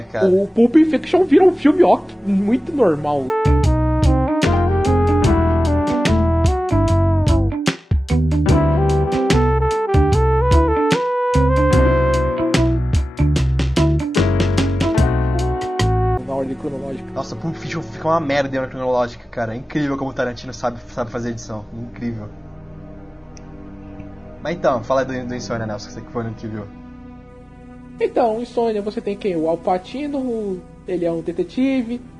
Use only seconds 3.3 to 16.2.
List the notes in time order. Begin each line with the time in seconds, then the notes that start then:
Already playing: D#3 A3 C4 D#4 A4
3.45 C2 D4, kick, closed hi-hat
3.63 B1 D#4, muted clean electric guitar stroke, kick, closed hi-hat
4.02 C2 C4 D#4, kick, closed hi-hat
4.28 D4 D#4
4.42 G#3 A#3 D#4 F4, finger snap, muted clean electric guitar stroke, snare, closed hi-hat
4.46 F1 F4
4.53 G5
4.69 G4
4.85 F1 C4 G#4, closed hi-hat
5.07 D4, closed hi-hat
5.22 E1 G3 A3 E4, kick, closed hi-hat
5.27 D4 E4 F#4
5.65 D4, muted clean electric guitar stroke, closed hi-hat
5.87 B3, muted fingered electric bass stroke, snare, closed hi-hat
6.05 E1 A3 E4, finger snap, snare, closed hi-hat
6.44 F#4, kick, closed hi-hat
6.49 muted clean electric guitar stroke
6.69 G1 D4 E4, closed hi-hat
6.88 F#1, muted clean electric guitar stroke, closed hi-hat
7.27 G1 E4, kick, closed hi-hat
7.52 D4
7.66 finger snap, muted clean electric guitar stroke, snare, closed hi-hat
7.91 kick
8.09 D#2 B3, closed hi-hat
8.31 D4, closed hi-hat
8.46 G3 B3, kick, closed hi-hat
8.50 D2 C4 D4 E4
8.78 G4
8.89 muted clean electric guitar stroke, closed hi-hat
9.05 G4
9.12 C4, muted fingered electric bass stroke, snare, closed hi-hat
9.30 C2 B3 A4, finger snap, snare, closed hi-hat
9.60 A4
9.71 muted clean electric guitar stroke, closed hi-hat
9.87 G4
9.94 D2 D4, kick, closed hi-hat
10.12 C2 A4, muted clean electric guitar stroke, kick, closed hi-hat
10.42 B4
10.51 D2 E4, kick, closed hi-hat
10.68 A4
10.77 D4
10.91 finger snap, muted clean electric guitar stroke, snare, closed hi-hat
10.95 B4
11.34 C#2 C4, closed hi-hat
11.49 C5
11.56 D4, closed hi-hat
11.70 C2 B2 F#3, kick, closed hi-hat
11.75 C4 D4
11.79 D#4
11.85 E4
12.14 muted clean electric guitar stroke, closed hi-hat
12.38 E4, muted fingered electric bass stroke
12.54 B1 E4, finger snap, snare, closed hi-hat
12.93 muted clean electric guitar stroke, kick, closed hi-hat
13.17 D2 D4, closed hi-hat
13.36 C2, muted clean electric guitar stroke, snare, closed hi-hat
13.59 snare
13.76 D2 E4, snare, closed hi-hat
13.99 D4, closed hi-hat
14.15 F#1 G#3 A#3 C#4, muted clean electric guitar stroke, snare, closed hi-hat
14.20 E4
14.40 snare
14.58 C#4, snare, closed hi-hat
14.80 E4, snare, closed hi-hat
14.94 A3 C4, kick, closed hi-hat
14.99 B1 D#4 F#4
15.34 F4
15.39 F#4, closed hi-hat
15.61 muted fingered electric bass stroke, cross-stick, closed hi-hat
15.79 A1, cross-stick, closed hi-hat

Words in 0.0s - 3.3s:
cara. O Pulp Fiction vira um filme ó, muito normal